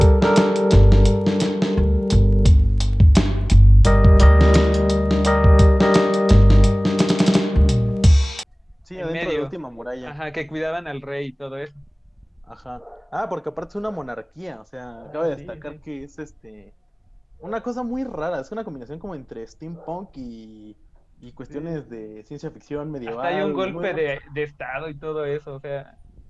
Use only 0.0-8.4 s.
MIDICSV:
0, 0, Header, 1, 4, 480
1, 0, Start_track
1, 0, Tempo, 697674
1, 1692, Time_signature, 4, 2, 24, 8
1, 5801, End_track
2, 0, Start_track
2, 0, Title_t, "Tine electric piano"
2, 0, Program_c, 0, 4
2, 0, Note_on_c, 0, 55, 84
2, 0, Note_on_c, 0, 67, 81
2, 0, Note_on_c, 0, 69, 83
2, 0, Note_on_c, 0, 70, 96
2, 117, Note_off_c, 0, 55, 0
2, 120, Note_off_c, 0, 67, 0
2, 122, Note_off_c, 0, 69, 0
2, 122, Note_off_c, 0, 70, 0
2, 149, Note_on_c, 0, 55, 88
2, 156, Note_on_c, 0, 67, 73
2, 162, Note_on_c, 0, 69, 76
2, 169, Note_on_c, 0, 70, 99
2, 1680, Note_off_c, 0, 55, 0
2, 1684, Note_off_c, 0, 67, 0
2, 1686, Note_off_c, 0, 69, 0
2, 1690, Note_off_c, 0, 70, 0
2, 2649, Note_on_c, 0, 55, 88
2, 2654, Note_on_c, 0, 67, 80
2, 2656, Note_on_c, 0, 70, 77
2, 2660, Note_on_c, 0, 75, 90
2, 2866, Note_off_c, 0, 55, 0
2, 2868, Note_off_c, 0, 67, 0
2, 2869, Note_off_c, 0, 70, 0
2, 2871, Note_off_c, 0, 75, 0
2, 2889, Note_on_c, 0, 55, 94
2, 2895, Note_on_c, 0, 67, 77
2, 2902, Note_on_c, 0, 70, 78
2, 2908, Note_on_c, 0, 75, 100
2, 3585, Note_off_c, 0, 55, 0
2, 3588, Note_off_c, 0, 67, 0
2, 3592, Note_off_c, 0, 70, 0
2, 3595, Note_off_c, 0, 75, 0
2, 3617, Note_on_c, 0, 55, 90
2, 3620, Note_on_c, 0, 67, 87
2, 3625, Note_on_c, 0, 70, 83
2, 3628, Note_on_c, 0, 75, 95
2, 3958, Note_off_c, 0, 55, 0
2, 3960, Note_off_c, 0, 67, 0
2, 3962, Note_off_c, 0, 70, 0
2, 3963, Note_off_c, 0, 75, 0
2, 3989, Note_on_c, 0, 55, 80
2, 3995, Note_on_c, 0, 67, 80
2, 4003, Note_on_c, 0, 70, 79
2, 4009, Note_on_c, 0, 75, 96
2, 5520, Note_off_c, 0, 55, 0
2, 5523, Note_off_c, 0, 67, 0
2, 5527, Note_off_c, 0, 70, 0
2, 5530, Note_off_c, 0, 75, 0
2, 5801, End_track
3, 0, Start_track
3, 0, Title_t, "Upright bass"
3, 0, Program_c, 1, 32
3, 502, Note_on_c, 1, 31, 90
3, 712, Note_off_c, 1, 31, 0
3, 1220, Note_on_c, 1, 38, 81
3, 1336, Note_off_c, 1, 38, 0
3, 1460, Note_on_c, 1, 31, 84
3, 2396, Note_off_c, 1, 31, 0
3, 2418, Note_on_c, 1, 31, 94
3, 2630, Note_off_c, 1, 31, 0
3, 2655, Note_on_c, 1, 31, 71
3, 2868, Note_off_c, 1, 31, 0
3, 2898, Note_on_c, 1, 38, 85
3, 3835, Note_off_c, 1, 38, 0
3, 4338, Note_on_c, 1, 31, 92
3, 4550, Note_off_c, 1, 31, 0
3, 5198, Note_on_c, 1, 38, 88
3, 5304, Note_off_c, 1, 38, 0
3, 5304, Note_on_c, 1, 34, 92
3, 5418, Note_off_c, 1, 34, 0
3, 5801, End_track
4, 0, Start_track
4, 0, Title_t, "Drums"
4, 9, Note_on_c, 9, 42, 64
4, 10, Note_on_c, 9, 36, 93
4, 77, Note_off_c, 9, 42, 0
4, 78, Note_off_c, 9, 36, 0
4, 154, Note_on_c, 9, 38, 56
4, 223, Note_off_c, 9, 38, 0
4, 248, Note_on_c, 9, 42, 75
4, 258, Note_on_c, 9, 38, 97
4, 317, Note_off_c, 9, 42, 0
4, 327, Note_off_c, 9, 38, 0
4, 384, Note_on_c, 9, 42, 43
4, 453, Note_off_c, 9, 42, 0
4, 486, Note_on_c, 9, 42, 64
4, 496, Note_on_c, 9, 38, 48
4, 555, Note_off_c, 9, 42, 0
4, 565, Note_off_c, 9, 38, 0
4, 632, Note_on_c, 9, 38, 53
4, 701, Note_off_c, 9, 38, 0
4, 725, Note_on_c, 9, 42, 86
4, 794, Note_off_c, 9, 42, 0
4, 870, Note_on_c, 9, 38, 38
4, 939, Note_off_c, 9, 38, 0
4, 965, Note_on_c, 9, 42, 65
4, 975, Note_on_c, 9, 38, 42
4, 1034, Note_off_c, 9, 42, 0
4, 1043, Note_off_c, 9, 38, 0
4, 1115, Note_on_c, 9, 38, 53
4, 1183, Note_off_c, 9, 38, 0
4, 1447, Note_on_c, 9, 42, 70
4, 1515, Note_off_c, 9, 42, 0
4, 1688, Note_on_c, 9, 36, 106
4, 1690, Note_on_c, 9, 42, 89
4, 1757, Note_off_c, 9, 36, 0
4, 1759, Note_off_c, 9, 42, 0
4, 1929, Note_on_c, 9, 42, 67
4, 1997, Note_off_c, 9, 42, 0
4, 2064, Note_on_c, 9, 36, 96
4, 2133, Note_off_c, 9, 36, 0
4, 2169, Note_on_c, 9, 42, 76
4, 2179, Note_on_c, 9, 38, 109
4, 2238, Note_off_c, 9, 42, 0
4, 2248, Note_off_c, 9, 38, 0
4, 2406, Note_on_c, 9, 42, 67
4, 2475, Note_off_c, 9, 42, 0
4, 2646, Note_on_c, 9, 42, 88
4, 2715, Note_off_c, 9, 42, 0
4, 2783, Note_on_c, 9, 36, 97
4, 2852, Note_off_c, 9, 36, 0
4, 2887, Note_on_c, 9, 42, 68
4, 2956, Note_off_c, 9, 42, 0
4, 3032, Note_on_c, 9, 38, 56
4, 3101, Note_off_c, 9, 38, 0
4, 3124, Note_on_c, 9, 42, 81
4, 3134, Note_on_c, 9, 38, 108
4, 3193, Note_off_c, 9, 42, 0
4, 3203, Note_off_c, 9, 38, 0
4, 3262, Note_on_c, 9, 42, 44
4, 3331, Note_off_c, 9, 42, 0
4, 3368, Note_on_c, 9, 42, 67
4, 3437, Note_off_c, 9, 42, 0
4, 3515, Note_on_c, 9, 38, 45
4, 3583, Note_off_c, 9, 38, 0
4, 3610, Note_on_c, 9, 42, 87
4, 3679, Note_off_c, 9, 42, 0
4, 3745, Note_on_c, 9, 36, 88
4, 3813, Note_off_c, 9, 36, 0
4, 3848, Note_on_c, 9, 42, 66
4, 3849, Note_on_c, 9, 36, 93
4, 3916, Note_off_c, 9, 42, 0
4, 3918, Note_off_c, 9, 36, 0
4, 3994, Note_on_c, 9, 38, 58
4, 4062, Note_off_c, 9, 38, 0
4, 4088, Note_on_c, 9, 42, 78
4, 4097, Note_on_c, 9, 38, 110
4, 4156, Note_off_c, 9, 42, 0
4, 4166, Note_off_c, 9, 38, 0
4, 4222, Note_on_c, 9, 42, 39
4, 4291, Note_off_c, 9, 42, 0
4, 4328, Note_on_c, 9, 42, 63
4, 4338, Note_on_c, 9, 38, 51
4, 4397, Note_off_c, 9, 42, 0
4, 4407, Note_off_c, 9, 38, 0
4, 4474, Note_on_c, 9, 38, 52
4, 4543, Note_off_c, 9, 38, 0
4, 4567, Note_on_c, 9, 42, 77
4, 4636, Note_off_c, 9, 42, 0
4, 4714, Note_on_c, 9, 38, 40
4, 4783, Note_off_c, 9, 38, 0
4, 4809, Note_on_c, 9, 42, 67
4, 4818, Note_on_c, 9, 38, 86
4, 4876, Note_off_c, 9, 42, 0
4, 4876, Note_on_c, 9, 42, 68
4, 4886, Note_off_c, 9, 38, 0
4, 4886, Note_on_c, 9, 38, 89
4, 4945, Note_off_c, 9, 42, 0
4, 4946, Note_on_c, 9, 42, 66
4, 4955, Note_off_c, 9, 38, 0
4, 4955, Note_on_c, 9, 38, 93
4, 4998, Note_off_c, 9, 42, 0
4, 4998, Note_on_c, 9, 42, 69
4, 5007, Note_off_c, 9, 38, 0
4, 5007, Note_on_c, 9, 38, 92
4, 5048, Note_off_c, 9, 42, 0
4, 5048, Note_on_c, 9, 42, 84
4, 5058, Note_off_c, 9, 38, 0
4, 5058, Note_on_c, 9, 38, 107
4, 5117, Note_off_c, 9, 42, 0
4, 5126, Note_off_c, 9, 38, 0
4, 5290, Note_on_c, 9, 42, 66
4, 5359, Note_off_c, 9, 42, 0
4, 5530, Note_on_c, 9, 42, 94
4, 5530, Note_on_c, 9, 49, 93
4, 5531, Note_on_c, 9, 36, 114
4, 5599, Note_off_c, 9, 36, 0
4, 5599, Note_off_c, 9, 42, 0
4, 5599, Note_off_c, 9, 49, 0
4, 5771, Note_on_c, 9, 42, 68
4, 5801, Note_off_c, 9, 42, 0
4, 5801, End_track
0, 0, End_of_file